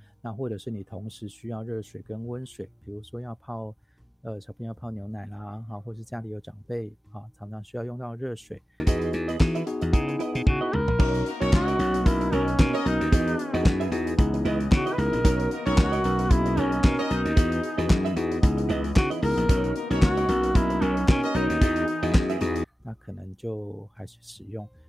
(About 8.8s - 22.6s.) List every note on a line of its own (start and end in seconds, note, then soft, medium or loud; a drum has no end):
8.87 9.09 E2 loud
8.87 9.28 B3 medium
8.87 9.28 D#4 medium
8.87 9.28 F#4 medium
8.87 9.12 G#4 medium
8.87 9.28 G#4 loud
8.87 9.12 B4 medium
8.87 9.13 D#5 medium
8.87 kick loud
8.87 closed hi-hat medium
9.02 closed hi-hat soft
9.13 9.35 E2 loud
9.13 closed hi-hat medium
9.28 9.39 G#4 medium
9.28 9.40 B4 medium
9.28 9.40 D#5 medium
9.28 closed hi-hat medium
9.39 9.62 E3 medium
9.39 9.60 B3 medium
9.39 9.61 D#4 medium
9.39 9.61 F#4 medium
9.39 9.61 G#4 loud
9.39 muted clean electric guitar stroke soft
9.39 kick loud
9.39 snare loud
9.39 clap medium
9.55 9.65 G#4 medium
9.55 9.66 B4 medium
9.55 9.68 E5 medium
9.55 closed hi-hat medium
9.66 9.91 B3 medium
9.66 9.92 D#4 medium
9.66 9.94 F#4 medium
9.66 9.92 G#4 loud
9.66 muted clean electric guitar stroke soft
9.66 closed hi-hat medium
9.81 9.91 E2 medium
9.81 muted clean electric guitar stroke soft
9.81 closed hi-hat medium
9.93 10.15 C#3 medium
9.93 10.79 B3 medium
9.93 10.79 D#4 medium
9.93 10.79 E4 medium
9.93 10.79 G#4 loud
9.93 muted clean electric guitar stroke soft
9.93 kick loud
9.93 closed hi-hat medium
10.08 muted clean electric guitar stroke soft
10.08 closed hi-hat soft
10.19 10.38 E4 medium
10.19 10.35 B4 medium
10.19 10.33 D#5 medium
10.19 10.45 F#5 medium
10.19 closed hi-hat medium
10.34 10.45 B2 loud
10.34 muted clean electric guitar stroke soft
10.34 closed hi-hat soft
10.46 10.59 C#3 medium
10.46 10.76 F#4 medium
10.46 10.71 G#5 medium
10.46 muted clean electric guitar stroke soft
10.46 kick loud
10.46 high tom medium
10.61 10.71 E4 medium
10.61 10.72 B4 medium
10.61 10.73 D#5 medium
10.72 10.85 C#2 medium
10.72 11.27 A#4 loud
10.72 10.98 B5 medium
10.72 muted clean electric guitar stroke soft
10.72 mid tom medium
10.88 10.98 A#1 medium
10.88 muted clean electric guitar stroke soft
10.88 floor tom medium
10.99 11.21 B1 loud
10.99 13.10 A#3 medium
10.99 15.20 B3 medium
10.99 11.29 C#4 medium
10.99 11.24 D#4 medium
10.99 14.15 D#4 medium
10.99 11.29 D#4 medium
10.99 11.29 F#4 medium
10.99 11.25 A#4 medium
10.99 11.30 A#4 medium
10.99 11.25 C#5 medium
10.99 kick loud
10.99 crash loud
11.15 closed hi-hat medium
11.26 11.38 A#3 medium
11.26 11.38 D#4 medium
11.26 11.38 F#4 medium
11.26 11.38 A#4 loud
11.26 muted clean electric guitar stroke soft
11.26 closed hi-hat medium
11.40 11.53 B1 loud
11.40 11.70 C#4 medium
11.40 11.77 C#4 loud
11.40 11.70 D#4 medium
11.40 11.51 D#4 medium
11.40 11.77 F#4 medium
11.40 11.70 F#4 medium
11.40 11.77 A#4 loud
11.40 11.52 A#4 medium
11.40 11.53 C#5 medium
11.40 11.77 C#5 loud
11.40 11.70 C#5 medium
11.40 closed hi-hat medium
11.53 11.74 C#2 loud
11.53 12.08 F#4 loud
11.53 kick loud
11.53 snare loud
11.53 clap medium
11.66 11.78 D#4 medium
11.66 11.78 A#4 medium
11.66 11.80 D#5 medium
11.66 closed hi-hat medium
11.79 12.01 B1 medium
11.79 11.99 C#4 medium
11.79 12.00 D#4 medium
11.79 12.00 F#4 medium
11.79 12.00 C#5 medium
11.79 muted clean electric guitar stroke soft
11.79 closed hi-hat medium
11.94 muted clean electric guitar stroke soft
11.94 closed hi-hat medium
12.05 12.27 B1 loud
12.05 12.46 C#4 medium
12.05 12.46 D#4 medium
12.05 12.35 E4 loud
12.05 12.46 F#4 medium
12.05 12.47 A#4 medium
12.05 muted clean electric guitar stroke soft
12.05 kick loud
12.05 closed hi-hat medium
12.21 muted clean electric guitar stroke medium
12.21 closed hi-hat medium
12.32 12.54 B1 loud
12.32 12.86 C#4 loud
12.32 12.51 D#4 medium
12.32 12.47 A#4 medium
12.32 12.46 C#5 medium
12.32 closed hi-hat medium
12.47 muted clean electric guitar stroke soft
12.47 closed hi-hat soft
12.59 12.71 B2 loud
12.59 12.79 C#4 medium
12.59 12.79 D#4 medium
12.59 12.79 F#4 medium
12.59 12.80 A#4 medium
12.59 muted clean electric guitar stroke soft
12.59 kick loud
12.59 snare loud
12.59 clap medium
12.73 12.95 D#4 loud
12.73 12.85 D#4 medium
12.73 12.95 F#4 medium
12.73 12.95 A#4 loud
12.73 12.85 A#4 medium
12.73 12.86 C#5 medium
12.73 12.95 D#5 loud
12.73 closed hi-hat medium
12.85 12.98 B1 loud
12.85 13.06 C#4 medium
12.85 13.06 D#4 medium
12.85 13.62 D#4 medium
12.85 13.06 F#4 medium
12.85 13.06 A#4 medium
12.85 muted clean electric guitar stroke soft
12.85 closed hi-hat medium
13.00 13.10 D#2 medium
13.00 muted clean electric guitar stroke soft
13.00 closed hi-hat medium
13.12 13.34 E2 loud
13.12 14.17 E3 medium
13.12 13.42 B3 medium
13.12 13.42 D#4 medium
13.12 13.42 F#4 medium
13.12 14.17 G#4 medium
13.12 13.37 G#4 medium
13.12 13.42 G#4 medium
13.12 13.37 B4 medium
13.12 13.38 D#5 loud
13.12 kick loud
13.12 closed hi-hat loud
13.28 closed hi-hat medium
13.39 muted clean electric guitar stroke soft
13.39 closed hi-hat medium
13.53 13.63 E2 loud
13.53 13.82 B3 medium
13.53 13.82 D#4 medium
13.53 13.83 F#4 medium
13.53 13.83 G#4 loud
13.53 13.64 G#4 medium
13.53 13.65 B4 medium
13.53 13.66 D#5 medium
13.53 closed hi-hat medium
13.65 13.87 F#2 loud
13.65 muted clean electric guitar stroke soft
13.65 kick loud
13.65 snare loud
13.65 clap medium
13.80 13.91 G#4 medium
13.80 13.91 B4 medium
13.80 13.93 E5 medium
13.80 closed hi-hat medium
13.92 14.13 E2 loud
13.92 14.12 B3 loud
13.92 14.12 D#4 medium
13.92 14.13 F#4 medium
13.92 14.13 G#4 loud
13.92 muted clean electric guitar stroke soft
13.92 closed hi-hat medium
14.07 muted clean electric guitar stroke soft
14.07 closed hi-hat medium
14.18 14.40 C#2 loud
14.18 15.23 C#3 medium
14.18 15.23 E3 medium
14.18 14.59 B3 loud
14.18 14.59 D#4 loud
14.18 14.59 E4 medium
14.18 14.59 G#4 loud
14.18 19.45 D#5 medium
14.18 muted clean electric guitar stroke soft
14.18 kick loud
14.18 closed hi-hat medium
14.34 muted clean electric guitar stroke medium
14.34 closed hi-hat medium
14.45 14.66 C#2 medium
14.45 14.64 E4 medium
14.45 14.60 B4 medium
14.45 14.59 D#5 loud
14.45 closed hi-hat medium
14.60 muted clean electric guitar stroke soft
14.60 closed hi-hat medium
14.71 14.84 C#3 loud
14.71 14.92 B3 medium
14.71 14.92 D#4 medium
14.71 14.92 E4 medium
14.71 14.94 F#4 loud
14.71 14.92 G#4 medium
14.71 muted clean electric guitar stroke soft
14.71 kick loud
14.71 snare loud
14.71 clap medium
14.86 14.97 E4 medium
14.86 14.97 B4 medium
14.86 14.98 D#5 medium
14.86 closed hi-hat medium
14.93 15.01 B4 medium
14.98 15.10 C#2 loud
14.98 15.18 B3 medium
14.98 15.18 D#4 medium
14.98 15.19 E4 medium
14.98 15.19 G#4 medium
14.98 15.52 A#4 loud
14.98 closed hi-hat medium
15.13 15.22 A#1 medium
15.13 muted clean electric guitar stroke medium
15.13 closed hi-hat medium
15.24 15.46 B1 loud
15.24 17.35 A#3 medium
15.24 17.35 B3 medium
15.24 15.54 C#4 medium
15.24 15.49 D#4 loud
15.24 15.54 D#4 medium
15.24 15.54 F#4 medium
15.24 15.54 A#4 loud
15.24 15.50 A#4 loud
15.24 15.50 C#5 loud
15.24 kick loud
15.24 closed hi-hat loud
15.40 closed hi-hat medium
15.51 15.63 A#3 medium
15.51 15.63 D#4 medium
15.51 15.63 F#4 medium
15.51 15.63 A#4 medium
15.51 muted clean electric guitar stroke soft
15.51 closed hi-hat medium
15.66 15.78 B1 loud
15.66 16.02 C#4 loud
15.66 15.95 C#4 medium
15.66 15.95 D#4 medium
15.66 15.77 D#4 medium
15.66 16.02 F#4 loud
15.66 15.95 F#4 medium
15.66 16.02 A#4 loud
15.66 15.95 A#4 medium
15.66 15.77 A#4 medium
15.66 16.02 C#5 loud
15.66 15.78 C#5 medium
15.66 closed hi-hat medium
15.78 15.99 C#2 loud
15.78 16.33 F#4 loud
15.78 kick loud
15.78 snare loud
15.78 clap loud
15.92 16.03 D#4 medium
15.92 16.04 A#4 medium
15.92 16.05 D#5 medium
15.92 closed hi-hat medium
16.04 16.26 B1 medium
16.04 16.25 C#4 medium
16.04 16.25 D#4 medium
16.04 16.25 F#4 medium
16.04 16.25 A#4 medium
16.04 muted clean electric guitar stroke soft
16.04 closed hi-hat medium
16.19 muted clean electric guitar stroke soft
16.19 closed hi-hat medium
16.30 16.52 B1 loud
16.30 16.71 C#4 medium
16.30 16.71 D#4 medium
16.30 16.61 E4 loud
16.30 16.72 F#4 medium
16.30 16.72 G#4 medium
16.30 muted clean electric guitar stroke soft
16.30 kick loud
16.30 closed hi-hat medium
16.46 muted clean electric guitar stroke soft
16.46 closed hi-hat medium
16.57 16.79 B1 loud
16.57 17.11 C#4 medium
16.57 16.76 D#4 medium
16.57 16.72 A#4 medium
16.57 16.71 C#5 medium
16.57 closed hi-hat medium
16.72 muted clean electric guitar stroke soft
16.72 closed hi-hat medium
16.84 16.96 B2 loud
16.84 17.04 C#4 medium
16.84 17.04 D#4 medium
16.84 17.04 F#4 medium
16.84 17.05 A#4 loud
16.84 muted clean electric guitar stroke soft
16.84 kick loud
16.84 snare loud
16.84 clap medium
16.99 17.20 D#4 loud
16.99 17.09 D#4 medium
16.99 17.20 F#4 loud
16.99 17.20 A#4 loud
16.99 17.10 A#4 medium
16.99 17.11 C#5 medium
16.99 17.20 D#5 loud
16.99 closed hi-hat medium
17.10 17.23 B1 loud
17.10 17.31 C#4 medium
17.10 17.31 D#4 medium
17.10 17.87 D#4 medium
17.10 17.31 F#4 medium
17.10 17.31 A#4 medium
17.10 muted clean electric guitar stroke soft
17.10 closed hi-hat medium
17.25 17.35 D#2 medium
17.25 muted clean electric guitar stroke soft
17.25 closed hi-hat medium
17.36 17.58 E2 loud
17.36 18.42 E3 medium
17.36 17.67 B3 medium
17.36 22.65 B3 medium
17.36 17.67 D#4 medium
17.36 17.67 F#4 medium
17.36 17.61 G#4 medium
17.36 18.42 G#4 medium
17.36 17.67 G#4 medium
17.36 17.62 B4 medium
17.36 17.62 D#5 medium
17.36 kick loud
17.36 closed hi-hat loud
17.52 closed hi-hat medium
17.63 muted clean electric guitar stroke soft
17.63 closed hi-hat medium
17.78 17.88 E2 medium
17.78 18.07 B3 medium
17.78 18.07 D#4 medium
17.78 18.07 F#4 medium
17.78 18.08 G#4 loud
17.78 17.89 G#4 medium
17.78 17.89 B4 medium
17.78 17.90 D#5 medium
17.78 closed hi-hat medium
17.90 18.12 F#2 loud
17.90 muted clean electric guitar stroke soft
17.90 kick loud
17.90 snare loud
17.90 clap loud
18.05 18.15 G#4 medium
18.05 18.16 B4 medium
18.05 18.17 E5 medium
18.05 closed hi-hat medium
18.16 18.38 E2 loud
18.16 18.37 B3 medium
18.16 18.37 D#4 medium
18.16 18.37 F#4 medium
18.16 18.37 G#4 medium
18.16 muted clean electric guitar stroke soft
18.16 closed hi-hat medium
18.31 muted clean electric guitar stroke soft
18.31 closed hi-hat medium
18.42 18.65 C#2 loud
18.42 19.48 C#3 medium
18.42 19.48 E3 medium
18.42 18.83 B3 loud
18.42 18.83 D#4 medium
18.42 18.84 E4 medium
18.42 18.84 G#4 loud
18.42 muted clean electric guitar stroke soft
18.42 kick loud
18.42 closed hi-hat medium
18.58 muted clean electric guitar stroke soft
18.58 closed hi-hat medium
18.69 18.91 C#2 medium
18.69 18.88 E4 medium
18.69 18.84 B4 medium
18.69 18.83 D#5 medium
18.69 closed hi-hat medium
18.84 muted clean electric guitar stroke soft
18.84 closed hi-hat medium
18.96 19.08 C#3 loud
18.96 19.16 B3 medium
18.96 19.17 D#4 medium
18.96 19.17 E4 medium
18.96 19.09 F#4 medium
18.96 19.17 G#4 medium
18.96 muted clean electric guitar stroke soft
18.96 kick loud
18.96 snare loud
18.96 clap medium
19.10 19.21 E4 medium
19.10 19.22 B4 medium
19.10 19.22 D#5 medium
19.10 closed hi-hat medium
19.22 19.35 C#2 loud
19.22 19.43 B3 medium
19.22 19.43 D#4 medium
19.22 19.43 E4 medium
19.22 19.43 G#4 medium
19.22 19.73 A#4 loud
19.22 muted clean electric guitar stroke soft
19.22 open hi-hat medium
19.37 19.47 A#1 medium
19.37 muted clean electric guitar stroke soft
19.37 closed hi-hat medium
19.49 19.71 B1 loud
19.49 21.59 A#3 medium
19.49 19.79 C#4 medium
19.49 19.74 D#4 medium
19.49 19.79 D#4 medium
19.49 19.79 F#4 medium
19.49 19.79 A#4 medium
19.49 19.74 A#4 medium
19.49 19.75 C#5 medium
19.49 22.65 D#5 medium
19.49 kick loud
19.49 closed hi-hat loud
19.64 closed hi-hat medium
19.76 19.88 A#3 medium
19.76 19.88 D#4 medium
19.76 19.88 F#4 medium
19.76 19.88 A#4 medium
19.76 muted clean electric guitar stroke soft
19.76 closed hi-hat medium
19.90 20.02 B1 loud
19.90 20.19 C#4 medium
19.90 20.27 C#4 medium
19.90 20.20 D#4 medium
19.90 20.01 D#4 medium
19.90 20.20 F#4 medium
19.90 20.27 F#4 medium
19.90 20.27 A#4 medium
19.90 20.20 A#4 medium
19.90 20.02 A#4 medium
19.90 20.03 C#5 medium
19.90 20.27 C#5 loud
19.90 closed hi-hat medium
20.02 20.24 C#2 loud
20.02 20.57 F#4 loud
20.02 kick loud
20.02 snare loud
20.02 clap medium
20.17 20.27 D#4 medium
20.17 20.28 A#4 medium
20.17 20.30 D#5 medium
20.17 closed hi-hat medium
20.28 20.50 B1 medium
20.28 20.49 C#4 medium
20.28 20.49 D#4 medium
20.28 20.49 F#4 medium
20.28 20.50 A#4 medium
20.28 muted clean electric guitar stroke soft
20.28 closed hi-hat medium
20.43 muted clean electric guitar stroke soft
20.43 closed hi-hat medium
20.55 20.77 B1 loud
20.55 20.96 C#4 medium
20.55 20.96 D#4 medium
20.55 20.83 E4 loud
20.55 20.96 F#4 medium
20.55 20.96 A#4 medium
20.55 muted clean electric guitar stroke soft
20.55 kick loud
20.55 closed hi-hat medium
20.70 muted clean electric guitar stroke medium
20.70 closed hi-hat medium
20.82 21.03 B1 loud
20.82 21.08 C#4 medium
20.82 21.00 D#4 medium
20.82 20.97 A#4 medium
20.82 20.96 C#5 medium
20.82 closed hi-hat medium
20.97 muted clean electric guitar stroke soft
20.97 closed hi-hat soft
21.08 21.20 B2 loud
21.08 21.29 C#4 medium
21.08 21.38 C#4 loud
21.08 21.29 D#4 medium
21.08 21.29 F#4 medium
21.08 21.29 A#4 medium
21.08 muted clean electric guitar stroke soft
21.08 kick loud
21.08 snare loud
21.08 clap medium
21.23 21.44 D#4 loud
21.23 21.44 F#4 loud
21.23 21.44 A#4 loud
21.23 21.44 D#5 loud
21.23 muted clean electric guitar stroke medium
21.23 closed hi-hat medium
21.35 21.47 B1 medium
21.35 21.55 C#4 medium
21.35 21.55 D#4 medium
21.35 21.54 D#4 medium
21.35 22.15 D#4 loud
21.35 21.56 F#4 medium
21.35 21.51 A#4 medium
21.35 21.56 C#5 medium
21.35 21.49 C#5 medium
21.35 closed hi-hat medium
21.49 21.59 D#2 medium
21.49 muted clean electric guitar stroke medium
21.49 closed hi-hat medium
21.61 21.83 E2 loud
21.61 22.65 E3 medium
21.61 21.91 B3 medium
21.61 21.91 D#4 medium
21.61 21.86 E4 medium
21.61 21.91 F#4 medium
21.61 22.65 G#4 medium
21.61 21.91 G#4 medium
21.61 21.87 G#4 medium
21.61 21.87 D#5 loud
21.61 kick loud
21.61 closed hi-hat loud
21.76 closed hi-hat medium
21.88 muted clean electric guitar stroke soft
21.88 closed hi-hat medium
22.03 22.12 E2 loud
22.03 22.32 B3 medium
22.03 22.32 D#4 medium
22.03 22.13 E4 medium
22.03 22.32 F#4 medium
22.03 22.32 G#4 medium
22.03 22.14 G#4 medium
22.03 22.15 D#5 medium
22.03 closed hi-hat medium
22.14 22.36 F#2 loud
22.14 muted clean electric guitar stroke soft
22.14 kick loud
22.14 snare loud
22.14 clap medium
22.30 22.40 E4 medium
22.30 22.41 G#4 medium
22.30 22.42 E5 medium
22.30 closed hi-hat medium
22.41 22.63 E2 loud
22.41 22.61 B3 medium
22.41 22.62 D#4 medium
22.41 22.62 F#4 medium
22.41 22.62 G#4 loud
22.41 muted clean electric guitar stroke soft
22.41 closed hi-hat medium
22.56 muted clean electric guitar stroke soft
22.56 closed hi-hat medium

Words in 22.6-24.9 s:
那可能就还是使用。